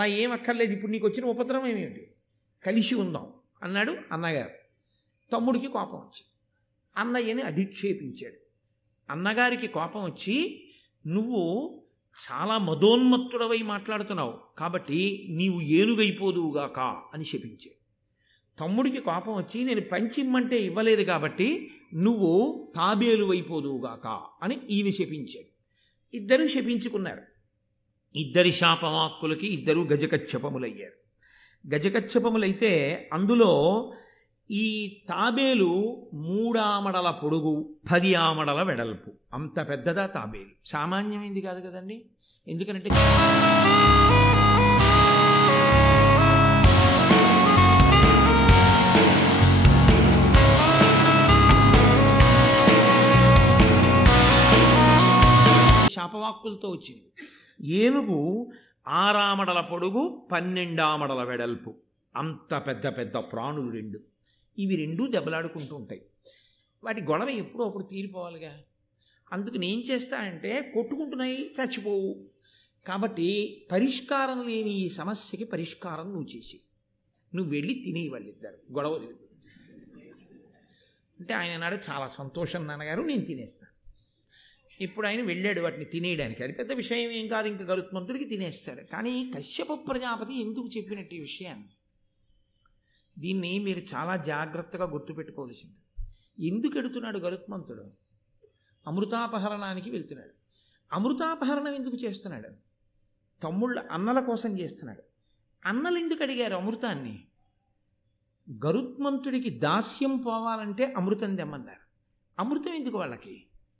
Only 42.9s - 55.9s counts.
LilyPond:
<<
  \new Staff \with { instrumentName = "Tenor saxophone" } { \time 4/4 \key cis \dorian \tempo 4 = 129 cis'8 e'8 e'8 gis'4 b'8 gis'8 b'8 | gis'4. cis'4. e'4 | cis'8. e'16 fis'8. gis'16 fis'8. gis'8. ais'8~ | ais'4 r2. |
cis'8 e'4 e'8 gis'4 b8 cis'8~ | cis'2.~ cis'8 cis'8 | \key b \mixolydian b8 cis'4 dis'8 fis'2 | }
  \new Staff \with { instrumentName = "Overdriven electric guitar" } { \time 4/4 \key cis \dorian <cis, gis, cis gis e'>1 | <cis, gis, cis gis e'>1 | <fis, cis fis ais cis' fis'>1 | <fis, cis fis ais cis' fis'>1 |
<cis, gis, cis gis e'>1 | <b, fis b dis' fis' b'>1 | \key b \mixolydian <b, fis b dis' fis' b'>8 <b dis' fis' b'>8 <b, fis b dis' fis' b'>4. <b dis' fis' b'>8 <b dis' fis' b'>8 <a, e a cis' e' a'>8 | }
  \new Staff \with { instrumentName = "Overdriven electric guitar" } { \time 4/4 \key cis \dorian <cis, gis, cis gis e'>1 | <cis, gis, cis gis e'>1 | <fis, cis fis ais cis' fis'>1 | <fis, cis fis ais cis' fis'>1 |
<cis, gis, cis gis e'>1 | <b, fis b dis' fis' b'>1 | \key b \mixolydian <b, fis b dis' fis' b'>2~ <b, fis b dis' fis' b'>8 <b, fis b dis' fis' b'>8 <b, fis b dis' fis' b'>8 <a, e a cis' e' a'>8 | }
  \new Staff \with { instrumentName = "Picked electric bass" } { \clef bass \time 4/4 \key cis \dorian cis,,8 r4. cis,,8 gis,,4. | cis,,8 r4. cis,,8 gis,,4. | fis,,8 r4. fis,,8 cis,4. | fis,,8 r4. fis,,8 cis,4. |
cis,,8 r4. cis,,8 gis,,4. | b,,8 r4. b,,8 fis,,4. | \key b \mixolydian b,,2 r8 b,4 a,,8 | }
  \new DrumStaff \with { instrumentName = "Drums" } \drummode { \time 4/4 r4 r4 r4 r4 | r4 r4 r4 r4 | <hh bd>8 hh16 hh16 <hh sn>8 hh8 hh8 <hh bd>16 hh16 <hh bd sn>8 hh16 hh16 | <hh bd>8 hh8 <hh sn>8 hh16 hh16 hh8 <hh bd>16 hh16 <hh bd sn>8 hh16 hh16 |
<hh bd>8 hh16 hh16 <hh sn>8 hh8 hh8 <hh bd>16 hh16 <hh bd sn>8 hh16 hh16 | <hh bd>8 hh8 <hh sn>8 hh16 hh16 hh8 <hh bd>16 hh16 <hh bd sn>8 hh16 hh16 | <cymc bd>8 hh8 <hh sn>8 hh16 sn16 hh8 <hh bd>8 <hh sn>8 <hh bd>8 | }
>>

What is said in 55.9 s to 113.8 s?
శాపవాక్కులతో వచ్చింది. ఏనుగు ఆరామడల పొడుగు పన్నెండామడల వెడల్పు. అంత పెద్ద పెద్ద ప్రాణులు రెండు. ఇవి రెండు దెబ్బలాడుకుంటూ ఉంటాయి. వాటి గొడవ ఎప్పుడో అప్పుడు తీరిపోవాలిగా. అందుకు నేను చేస్తానంటే కొట్టుకుంటున్నాయి చచ్చిపోవు. కాబట్టి పరిష్కారం లేని ఈ సమస్యకి పరిష్కారం నువ్వు చేసి. నువ్వు వెళ్ళి తినే వాళ్ళిద్దరు గొడవ అంటే ఆయన నాడు చాలా సంతోషం నాన్నగారు నేను తినేస్తాను ఇప్పుడు ఆయన వెళ్ళాడు వాటిని తినేయడానికి. అది పెద్ద విషయం ఏం కాదు ఇంకా గరుత్మంతుడికి తినేస్తాడు. కానీ కశ్యప ప్రజాపతి ఎందుకు చెప్పినట్టు ఈ విషయాన్ని? దీన్ని మీరు చాలా జాగ్రత్తగా గుర్తుపెట్టుకోవాల్సింది. ఎందుకు ఎడుతున్నాడు గరుత్మంతుడు? అమృతాపహరణానికి వెళ్తున్నాడు. అమృతాపహరణం ఎందుకు చేస్తున్నాడు? తమ్ముళ్ళ అన్నల కోసం చేస్తున్నాడు. అన్నలు ఎందుకు అడిగారు అమృతాన్ని? గరుత్మంతుడికి దాస్యం పోవాలంటే అమృతం తెమ్మన్నారు. అమృతం ఎందుకు వాళ్ళకి?